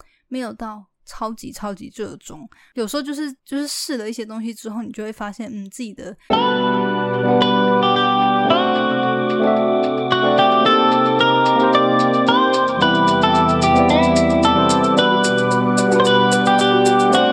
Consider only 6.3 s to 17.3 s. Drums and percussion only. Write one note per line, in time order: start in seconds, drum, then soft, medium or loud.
6.32 shaker soft
6.59 shaker medium
6.73 shaker soft
6.86 shaker soft
7.13 shaker medium
7.27 shaker soft
7.40 shaker soft
7.67 shaker medium
7.81 shaker soft
7.94 shaker soft
8.21 shaker medium
8.35 shaker soft
8.49 shaker soft
8.75 shaker medium
8.89 shaker soft
9.03 shaker soft
9.30 shaker medium
9.43 shaker soft
9.56 shaker soft
9.83 shaker medium
9.97 shaker soft
10.11 shaker soft
10.38 shaker medium
10.52 shaker soft
10.65 shaker soft
10.92 shaker medium
11.05 shaker soft
11.19 shaker soft
11.46 shaker medium
11.60 shaker soft
11.73 shaker soft
12.00 shaker medium
12.14 shaker soft
12.27 shaker soft
12.54 shaker medium
12.68 shaker soft
12.81 shaker soft
12.95 shaker soft
13.08 shaker medium
13.22 shaker soft
13.35 shaker soft
13.49 shaker soft
13.62 shaker medium
13.76 shaker soft
13.89 shaker soft
14.03 shaker soft
14.16 shaker medium
14.30 shaker soft
14.43 shaker soft
14.70 shaker medium
14.84 shaker soft
14.97 shaker soft
15.24 shaker medium
15.38 shaker soft
15.51 shaker soft
15.78 shaker medium
15.92 shaker soft
16.05 shaker soft
16.32 shaker medium
16.46 shaker soft
16.59 shaker soft
16.86 shaker medium
17.00 shaker soft
17.13 shaker soft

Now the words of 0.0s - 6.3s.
没有到。超级超级热衷，有时候就是就是试了一些东西之后，你就会发现，嗯，自己的